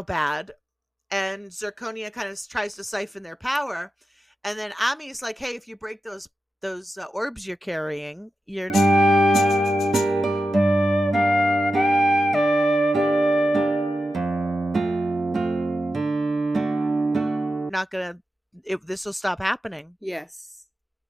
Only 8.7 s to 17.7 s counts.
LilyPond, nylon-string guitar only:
\new Staff \with { instrumentName = "Nylon-string guitar" } { \time 3/4 \key g \minor \tempo 4 = 100 << { r2 bes'8 d''8 | r2. | r2. | r2. |
r2. | } \\ { g,4 <bes d' g'>4 <bes d' g'>4 | g,4 <bes d' g'>4 <bes d' g'>4 | d4 <bes d' g'>4 <bes d' g'>4 | f,4 <a c' f'>4 <a c' f'>4 |
d4 <a d' fis'>4 <a d' fis'>4 | } >> }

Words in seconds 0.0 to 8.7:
bad, and Zirconia kind of tries to siphon their power, and then Ami's like, "Hey, if you break those those uh, orbs you're carrying, you're